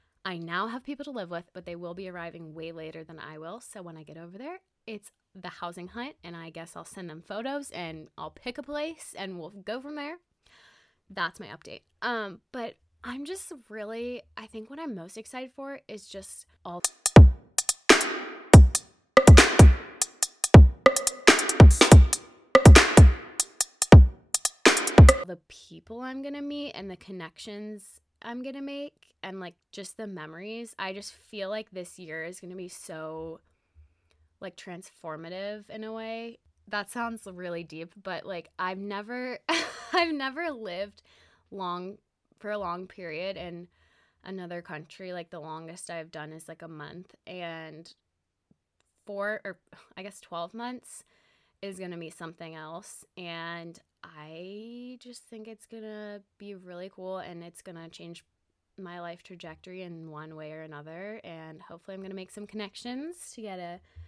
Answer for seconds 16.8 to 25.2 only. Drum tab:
HH |x-x----xx--x----|x-x----xx-x---x-|x-x----xx--xx-o-|x-x----xx-x---x-|
CP |----------x-----|--------x-------|----------x-----|--------x-------|
SD |----------o-----|------r-o-------|------r---o----o|------r-o-------|
BD |---o------------|o------o--o-----|---o---------o--|o------o--o-----|

HH |x-x----xx--xx-x-|
CP |----------x-----|
SD |----------o---r-|
BD |---o---------o--|